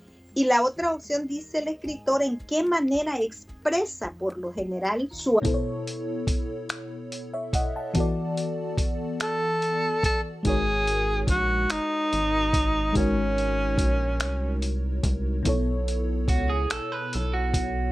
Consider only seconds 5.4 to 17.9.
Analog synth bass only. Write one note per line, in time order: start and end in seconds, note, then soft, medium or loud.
10.46 11.25 G#1 medium
11.28 11.66 A#1 medium
11.72 11.80 G#1 soft
12.13 12.92 G#1 medium
12.97 13.81 G#1 medium
13.79 14.23 A#1 medium
14.22 15.00 C2 medium
15.04 15.42 C2 medium
15.46 16.30 B1 medium
16.29 16.67 C#2 medium
16.72 16.80 B1 soft
17.15 17.91 B1 medium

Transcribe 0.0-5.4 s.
Y la otra opción dice el escritor en qué manera expresa por lo general su